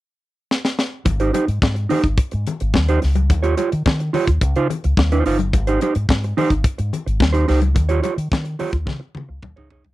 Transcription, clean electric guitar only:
1.05 muted clean electric guitar stroke soft
1.20 1.32 D#4 medium
1.20 1.33 G4 medium
1.20 1.33 C5 medium
1.33 1.46 D#4 medium
1.33 1.46 G4 medium
1.33 1.46 C5 medium
1.47 muted clean electric guitar stroke soft
1.75 muted clean electric guitar stroke soft
1.89 2.05 D#4 medium
1.89 2.03 G4 medium
1.89 2.03 C5 medium
2.04 muted clean electric guitar stroke soft
2.19 muted clean electric guitar stroke soft
2.32 muted clean electric guitar stroke soft
2.61 muted clean electric guitar stroke soft
2.75 muted clean electric guitar stroke soft
2.89 3.00 D#4 medium
2.89 3.01 G4 medium
2.89 3.01 C5 medium
3.02 muted clean electric guitar stroke soft
3.15 muted clean electric guitar stroke soft
3.30 muted clean electric guitar stroke soft
3.43 3.56 F4 medium
3.43 3.56 G4 medium
3.43 3.56 C#5 medium
3.57 3.69 F4 medium
3.57 3.69 G4 medium
3.57 3.70 C#5 medium
3.72 muted clean electric guitar stroke medium
4.00 muted clean electric guitar stroke soft
4.13 4.29 F4 medium
4.13 4.28 G4 medium
4.13 4.26 C#5 medium
4.28 muted clean electric guitar stroke soft
4.43 muted clean electric guitar stroke soft
4.56 4.69 D#4 medium
4.56 4.69 F4 medium
4.56 4.69 C5 medium
4.70 muted clean electric guitar stroke soft
4.84 muted clean electric guitar stroke medium
4.98 muted clean electric guitar stroke soft
5.12 5.25 D#4 medium
5.12 5.25 F4 medium
5.12 5.25 C5 medium
5.26 5.37 D#4 medium
5.26 5.38 F4 medium
5.26 5.38 C5 medium
5.40 muted clean electric guitar stroke soft
5.54 muted clean electric guitar stroke soft
5.67 5.81 D#4 medium
5.67 5.82 G4 medium
5.67 5.82 C5 medium
5.82 5.93 D#4 medium
5.82 5.94 G4 medium
5.82 5.94 C5 medium
5.96 muted clean electric guitar stroke soft
6.24 muted clean electric guitar stroke soft
6.37 6.52 D#4 medium
6.37 6.52 G4 medium
6.37 6.51 C5 medium
6.52 muted clean electric guitar stroke medium
6.65 muted clean electric guitar stroke soft
6.78 muted clean electric guitar stroke medium
7.06 muted clean electric guitar stroke soft
7.20 muted clean electric guitar stroke soft
7.33 7.47 D#4 medium
7.33 7.47 G4 medium
7.33 7.48 C5 medium
7.48 7.60 D#4 medium
7.48 7.60 G4 medium
7.48 7.61 C5 medium
7.63 muted clean electric guitar stroke soft
7.75 muted clean electric guitar stroke soft
7.89 8.01 F4 medium
7.89 8.02 G4 medium
7.89 8.02 C#5 medium
8.02 8.15 F4 soft
8.02 8.15 G4 medium
8.02 8.15 C#5 medium
8.16 muted clean electric guitar stroke soft
8.44 muted clean electric guitar stroke soft
8.59 8.75 F4 medium
8.59 8.73 G4 medium
8.59 8.72 C#5 loud
8.73 muted clean electric guitar stroke soft
8.86 muted clean electric guitar stroke soft
9.00 muted clean electric guitar stroke soft
9.29 muted clean electric guitar stroke soft
9.43 muted clean electric guitar stroke soft
9.56 9.70 D#4 medium
9.56 9.70 G#4 medium
9.56 9.71 C#5 medium
9.71 9.84 D#4 medium
9.71 9.84 G#4 medium
9.71 9.84 C#5 medium

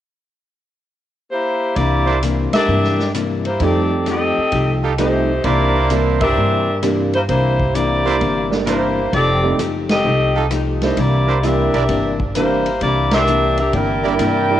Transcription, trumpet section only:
2.07 2.17 D4 medium
2.07 2.17 E4 medium
2.07 2.17 A#4 medium
2.07 2.17 C5 medium
4.83 4.93 D#4 medium
4.83 4.93 F4 medium
4.83 4.93 G4 medium
4.83 4.93 A4 medium
5.44 6.73 D4 medium
5.44 6.73 E4 medium
5.44 6.73 A#4 medium
5.44 6.73 C5 medium
8.05 8.16 D4 medium
8.05 8.16 E4 medium
8.05 8.16 A#4 medium
8.05 8.16 C5 medium
8.66 8.87 D4 medium
8.66 8.87 E4 medium
8.66 8.87 A#4 medium
8.66 8.87 C5 medium
10.35 10.46 D#4 medium
10.35 10.46 F4 medium
10.35 10.46 G4 medium
10.35 10.46 A4 medium
11.27 11.38 D4 medium
11.27 11.38 E4 medium
11.27 11.38 A#4 medium
11.27 11.38 C5 medium
11.74 11.84 D4 medium
11.74 11.84 E4 medium
11.74 11.84 A#4 medium
11.74 11.84 D5 medium
13.12 13.22 D4 medium
13.12 13.22 E4 medium
13.12 13.22 A#4 medium
13.12 13.22 C5 medium
14.04 14.14 D4 medium
14.04 14.14 E4 medium
14.04 14.14 A#4 medium
14.04 14.14 D5 medium

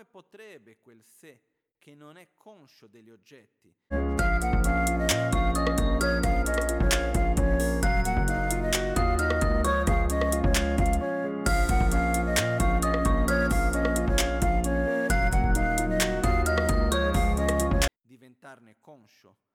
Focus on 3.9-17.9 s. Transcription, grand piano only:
3.90 4.19 F3 loud
3.90 3.96 G#3 medium
3.90 4.21 C#4 medium
3.90 4.20 F4 medium
3.90 4.19 F5 loud
3.96 4.19 G#3 medium
4.19 5.33 F3 loud
4.42 5.55 A#3 medium
4.65 5.54 C#4 medium
4.87 5.31 F4 medium
5.10 6.23 F5 medium
5.33 6.46 F4 medium
5.55 6.45 C#4 medium
5.78 6.22 A#3 medium
6.01 7.14 F3 medium
6.24 7.37 A#3 medium
6.46 7.36 C#4 medium
6.69 7.13 F4 medium
6.92 7.83 F5 loud
7.15 7.83 F4 medium
7.37 7.83 C#4 medium
7.60 7.83 A#3 medium
7.83 8.96 F#3 loud
8.05 9.19 A#3 medium
8.28 9.17 D#4 medium
8.51 8.95 F4 medium
8.74 9.65 F#4 loud
8.96 9.65 F4 loud
9.19 9.64 D#4 medium
9.42 9.64 A#3 medium
9.64 10.78 F3 loud
9.87 11.01 G#3 medium
10.10 10.99 C#4 medium
10.33 10.77 F4 medium
10.55 11.46 F5 loud
10.78 11.46 F4 medium
11.01 11.46 C#4 medium
11.24 11.46 G#3 medium
11.46 12.60 F3 loud
11.69 12.83 A#3 medium
11.92 12.81 C#4 medium
12.15 12.59 F4 medium
12.37 13.51 F5 loud
12.60 13.74 F4 medium
12.83 13.72 C#4 medium
13.05 13.50 A#3 medium
13.28 14.42 F3 medium
13.51 14.65 A#3 medium
13.73 14.63 C#4 medium
13.96 14.40 F4 medium
14.19 15.10 F5 loud
14.42 15.10 F4 medium
14.64 15.10 C#4 medium
14.87 15.10 A#3 medium
15.10 16.24 F#3 loud
15.33 16.46 A#3 medium
15.56 16.45 D#4 medium
15.78 16.22 F4 medium
16.01 16.92 F#4 loud
16.24 16.92 F4 loud
16.46 16.92 D#4 medium
16.69 16.92 A#3 medium
16.92 17.88 F3 loud
17.14 17.88 G#3 medium
17.37 17.88 C#4 medium
17.60 17.88 F4 medium
17.83 17.88 F5 loud

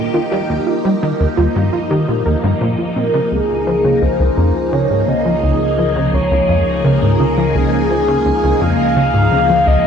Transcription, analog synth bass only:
0.00 0.11 A#2 medium
0.14 0.20 D#3 medium
0.32 0.41 G3 medium
0.50 0.59 D#2 medium
0.85 0.94 G3 medium
1.03 1.12 D#3 loud
1.20 1.26 D#2 medium
1.38 1.47 D#2 loud
1.56 1.70 G2 loud
1.91 2.05 D#3 medium
2.08 2.23 A#2 medium
2.26 2.35 D#2 medium
2.43 2.53 G2 loud
2.61 2.75 A#2 medium
2.96 3.11 A#2 medium
3.14 3.20 C#3 loud
3.32 3.41 C#2 medium
3.67 3.76 F3 medium
3.84 3.94 C#3 loud
4.02 4.08 C#2 medium
4.20 4.29 C#2 medium
4.37 4.52 F2 loud
4.73 4.87 C#3 loud
4.90 5.05 G#2 medium
5.08 5.14 C#3 medium
5.25 5.35 F3 medium
5.43 5.53 C#2 medium
5.79 5.88 F3 medium
5.96 6.06 C#3 loud
6.13 6.19 C#2 medium
6.31 6.41 C#2 medium
6.49 6.63 F2 medium
6.84 6.99 C#3 medium
7.02 7.17 G#2 medium
7.20 7.26 C#3 medium
7.37 7.47 F3 medium
7.55 7.65 C#2 medium
7.90 8.00 F3 medium
8.08 8.18 C#3 medium
8.26 8.32 C#2 loud
8.43 8.53 C#2 loud
8.61 8.75 F2 medium
8.96 9.11 C#3 medium
9.14 9.28 G#2 medium
9.32 9.37 C#3 medium
9.50 9.59 F3 medium
9.67 9.77 C#2 medium

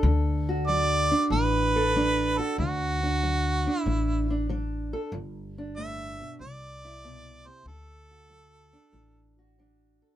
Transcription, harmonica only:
0.67 1.27 D5 loud
1.33 2.39 B4 loud
2.38 2.58 A4 medium
2.59 3.81 F#4 medium
3.81 4.45 E4 medium
5.77 6.36 E5 loud
6.41 7.48 D5 loud
7.47 7.67 C5 medium
7.68 9.53 A4 loud

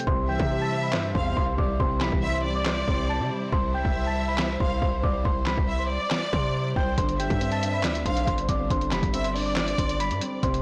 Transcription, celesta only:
0.07 0.26 C5 medium
0.07 0.26 C6 loud
0.29 0.59 G5 medium
0.29 0.59 G6 medium
0.61 0.80 A5 medium
0.61 0.80 A6 medium
0.83 1.13 B5 medium
0.83 1.13 B6 medium
1.15 1.34 C5 medium
1.15 1.33 C6 medium
1.37 1.56 C5 medium
1.37 1.55 C6 medium
1.58 1.77 D5 medium
1.58 1.77 D6 medium
1.80 1.99 C5 medium
1.80 1.98 C6 loud
2.01 2.32 B5 medium
2.01 2.32 B6 medium
2.34 2.53 C5 medium
2.34 2.52 C6 medium
2.55 2.86 D5 medium
2.55 2.86 D6 medium
2.88 3.07 C5 medium
2.88 3.06 C6 medium
3.09 3.28 A5 medium
3.09 3.28 A6 medium
3.53 3.72 C5 medium
3.53 3.71 C6 loud
3.74 4.05 G5 medium
3.74 4.05 G6 medium
4.06 4.25 A5 medium
4.06 4.26 A6 medium
4.28 4.58 B5 medium
4.28 4.59 B6 medium
4.60 4.79 C5 medium
4.60 4.79 C6 medium
4.82 5.01 C5 medium
4.82 5.00 C6 medium
5.03 5.22 D5 medium
5.03 5.22 D6 medium
5.25 5.44 C5 medium
5.25 5.44 C6 loud
5.47 5.77 B5 medium
5.47 5.78 B6 medium
5.79 5.98 C5 medium
5.79 5.98 C6 medium
6.01 6.31 D5 medium
6.01 6.31 D6 medium
6.33 6.74 C5 medium
6.33 6.74 C6 medium
6.76 6.95 G5 medium
6.76 6.95 G6 medium
6.98 7.17 C5 medium
6.98 7.16 C6 loud
7.19 7.50 G5 medium
7.19 7.50 G6 medium
7.52 7.70 A5 medium
7.52 7.71 A6 medium
7.73 8.04 B5 medium
7.73 8.04 B6 medium
8.06 8.25 C5 medium
8.06 8.24 C6 medium
8.28 8.46 C5 medium
8.28 8.46 C6 medium
8.49 8.68 D5 medium
8.49 8.68 D6 medium
8.71 8.90 C5 medium
8.71 8.89 C6 loud
8.92 9.22 B5 medium
8.92 9.23 B6 medium
9.24 9.43 C5 medium
9.24 9.43 C6 medium
9.46 9.77 D5 medium
9.46 9.76 D6 medium
9.79 9.97 C5 medium
9.79 9.97 C6 medium
10.00 10.19 B5 medium
10.00 10.19 B6 medium
10.43 10.62 C5 medium
10.43 10.62 C6 loud

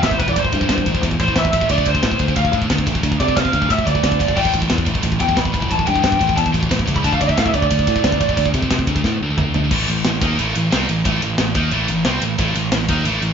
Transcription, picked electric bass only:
0.03 0.18 A1 medium
0.20 0.34 E1 medium
0.36 0.51 A1 medium
0.53 0.68 G2 medium
0.70 0.85 G2 medium
0.86 1.01 A1 medium
1.03 1.18 E2 medium
1.20 1.34 A1 medium
1.36 1.51 A1 medium
1.53 1.68 A1 medium
1.70 1.85 D2 medium
1.86 2.01 D2 medium
2.04 2.18 A2 medium
2.20 2.35 D2 medium
2.36 2.51 D2 loud
2.53 2.68 A2 medium
2.70 2.85 D2 medium
2.87 3.02 A1 medium
3.03 3.18 D2 medium
3.20 3.35 C3 medium
3.37 3.51 C3 medium
3.54 3.68 D2 medium
3.70 3.85 A2 medium
3.87 4.01 D2 medium
4.03 4.18 D2 loud
4.20 4.35 G1 medium
4.37 4.52 A1 medium
4.54 4.68 A1 medium
4.71 4.85 E2 medium
4.87 5.01 A1 loud
5.04 5.18 A1 medium
5.21 5.35 E2 medium
5.37 5.52 A1 medium
5.54 5.69 E1 medium
5.71 5.85 A1 medium
5.88 6.02 G2 medium
6.04 6.18 G2 medium
6.21 6.35 A1 loud
6.37 6.52 E2 medium
6.54 6.69 A1 medium
6.71 6.85 A1 loud
6.88 7.02 C#2 medium
7.05 7.19 D2 medium
7.21 7.36 D2 medium
7.38 7.52 A2 medium
7.54 7.69 D2 medium
7.71 7.85 D2 loud
7.87 8.02 A2 medium
8.04 8.19 D2 loud
8.21 8.35 A1 medium
8.37 8.52 D2 loud
8.54 8.69 C3 medium
8.71 8.86 C3 medium
8.87 9.02 D2 medium
9.04 9.19 A2 medium
9.21 9.36 D2 medium
9.37 9.52 D2 medium
9.54 9.69 D2 medium
9.71 9.87 A1 loud
9.88 10.04 A1 medium
10.05 10.20 A1 medium
10.22 10.37 D#2 loud
10.39 10.54 A1 loud
10.56 10.71 A1 medium
10.73 10.88 C2 loud
10.90 11.04 A1 medium
11.05 11.21 A1 medium
11.23 11.38 A1 medium
11.38 11.54 A1 medium
11.55 11.71 D#2 loud
11.71 11.87 A1 loud
11.89 12.04 A1 medium
12.05 12.21 C2 loud
12.22 12.37 A1 medium
12.39 12.54 A1 loud
12.56 12.71 A1 medium
12.72 12.87 A1 medium
12.89 13.04 D#2 loud
13.05 13.21 A1 loud
13.22 13.33 A1 medium

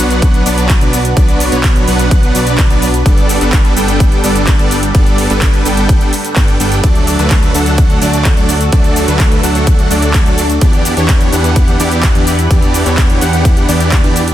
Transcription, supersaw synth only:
0.00 0.43 F#3 medium
0.00 0.43 B3 medium
0.00 0.43 D4 medium
0.00 0.43 B4 medium
0.00 0.43 F#5 loud
0.46 0.78 F#3 loud
0.46 0.78 B3 medium
0.46 0.78 D4 medium
0.46 0.78 B4 medium
0.46 0.78 D5 loud
0.81 0.98 F#3 medium
0.81 0.98 B3 medium
0.81 0.98 D4 medium
0.81 0.98 B4 medium
0.81 0.98 D5 loud
1.17 1.49 F#3 medium
1.17 1.49 B3 medium
1.17 1.49 D4 medium
1.17 1.49 B4 medium
1.17 1.49 D5 loud
1.52 1.85 F#3 loud
1.52 1.85 B3 medium
1.52 1.85 D4 medium
1.52 1.85 B4 medium
1.52 1.85 C#5 loud
1.88 2.32 F#3 loud
1.88 2.32 B3 medium
1.88 2.32 D4 medium
1.88 2.32 B4 medium
1.88 2.32 F#5 loud
2.35 2.67 F#3 loud
2.35 2.67 B3 medium
2.35 2.67 D4 medium
2.35 2.67 B4 loud
2.35 2.67 D5 loud
2.70 2.87 F#3 medium
2.70 2.87 B3 medium
2.70 2.87 D4 medium
2.70 2.87 B4 medium
2.70 2.87 D5 loud
3.06 3.38 G3 medium
3.06 3.38 B3 medium
3.06 3.38 D4 medium
3.06 3.38 A4 medium
3.06 3.38 D5 loud
3.41 3.74 G3 loud
3.41 3.74 B3 medium
3.41 3.74 D4 medium
3.41 3.74 A4 medium
3.41 3.74 B4 loud
3.77 4.21 G3 loud
3.77 4.21 B3 medium
3.77 4.21 D4 medium
3.77 4.21 A4 medium
3.77 4.21 G5 loud
4.24 4.56 G3 loud
4.24 4.56 B3 loud
4.24 4.56 D4 medium
4.24 4.57 A4 medium
4.24 4.56 D5 loud
4.59 4.76 G3 medium
4.59 4.76 B3 medium
4.59 4.76 D4 medium
4.59 4.76 A4 medium
4.59 4.76 D5 loud
4.95 5.27 G3 medium
4.95 5.27 B3 medium
4.95 5.27 D4 medium
4.95 5.27 A4 medium
4.95 5.27 D5 loud
5.30 5.63 G3 loud
5.30 5.63 B3 medium
5.30 5.63 D4 medium
5.30 5.63 A4 medium
5.30 5.63 B4 loud
5.65 6.10 G3 loud
5.65 6.10 B3 medium
5.65 6.10 D4 medium
5.65 6.10 A4 medium
5.65 6.10 G5 loud
6.36 6.53 G3 loud
6.36 6.53 B3 medium
6.36 6.53 D4 loud
6.36 6.53 A4 medium
6.36 6.53 G5 loud
6.60 6.77 G3 medium
6.60 6.77 B3 medium
6.60 6.77 D4 medium
6.60 6.77 A4 medium
6.60 6.77 G5 medium
6.84 7.16 F#3 medium
6.84 7.16 A3 medium
6.84 7.16 D4 medium
6.84 7.16 A4 medium
6.84 7.16 D5 medium
7.19 7.52 F#3 loud
7.19 7.52 A3 medium
7.19 7.52 D4 medium
7.19 7.52 A4 medium
7.19 7.52 B4 loud
7.55 7.99 F#3 loud
7.55 7.99 A3 medium
7.55 7.99 D4 medium
7.55 7.99 A4 medium
7.55 7.99 F#5 loud
8.02 8.34 F#3 loud
8.02 8.34 A3 medium
8.02 8.34 D4 medium
8.02 8.34 A4 medium
8.02 8.34 D5 loud
8.37 8.54 F#3 medium
8.37 8.54 A3 medium
8.37 8.54 D4 medium
8.37 8.54 A4 medium
8.37 8.54 D5 loud
8.73 9.05 F#3 medium
8.73 9.05 A3 medium
8.73 9.05 D4 medium
8.73 9.05 A4 medium
8.73 9.05 D5 medium
9.08 9.41 F#3 loud
9.08 9.41 A3 medium
9.08 9.41 D4 medium
9.08 9.41 A4 loud
9.08 9.41 B4 loud
9.43 9.88 F#3 loud
9.43 9.88 A3 medium
9.43 9.88 D4 medium
9.43 9.88 A4 medium
9.43 9.88 F#5 loud
9.91 10.23 F#3 loud
9.91 10.23 A3 loud
9.91 10.23 D4 medium
9.91 10.23 A4 medium
9.91 10.23 D5 loud
10.26 10.43 F#3 medium
10.26 10.43 A3 medium
10.26 10.43 D4 medium
10.26 10.43 A4 medium
10.26 10.43 D5 loud
10.61 10.94 E3 medium
10.61 10.94 B3 medium
10.61 10.94 D4 medium
10.61 10.94 G4 medium
10.61 10.94 D5 medium
10.97 11.30 E3 loud
10.97 11.30 B3 medium
10.97 11.30 D4 medium
10.97 11.30 G4 medium
10.97 11.30 C#5 loud
11.32 11.77 E3 loud
11.32 11.77 B3 medium
11.32 11.77 D4 medium
11.32 11.77 G4 medium
11.32 11.77 F#5 loud
11.80 12.12 E3 loud
11.80 12.12 B3 medium
11.80 12.12 D4 loud
11.80 12.12 G4 medium
11.80 12.12 D5 loud
12.15 12.32 E3 medium
12.15 12.32 B3 medium
12.15 12.32 D4 medium
12.15 12.32 G4 medium
12.15 12.32 D5 loud
12.51 12.83 E3 medium
12.51 12.83 B3 medium
12.51 12.83 D4 medium
12.51 12.83 G4 medium
12.51 12.83 D5 loud
12.86 13.19 E3 loud
12.86 13.19 B3 medium
12.86 13.19 D4 medium
12.86 13.19 G4 medium
12.86 13.19 C#5 loud
13.21 13.66 E3 loud
13.21 13.66 B3 medium
13.21 13.66 D4 medium
13.21 13.66 G4 medium
13.21 13.66 F#5 loud
13.69 14.01 E3 loud
13.69 14.01 B3 loud
13.69 14.01 D4 medium
13.69 14.01 G4 medium
13.69 14.01 D5 loud
14.04 14.21 E3 medium
14.04 14.21 B3 medium
14.04 14.21 D4 medium
14.04 14.21 G4 medium
14.04 14.21 D5 loud

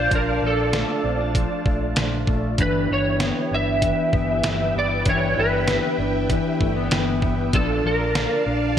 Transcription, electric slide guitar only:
0.00 0.14 C5 medium
0.15 0.45 A#4 medium
0.47 1.02 A4 medium
2.62 2.92 B4 medium
2.93 3.55 C#5 medium
3.54 4.78 E5 loud
4.79 5.09 D5 medium
5.09 5.39 C#5 medium
5.39 5.96 B4 medium
7.55 7.83 A4 medium
7.87 8.43 A#4 medium

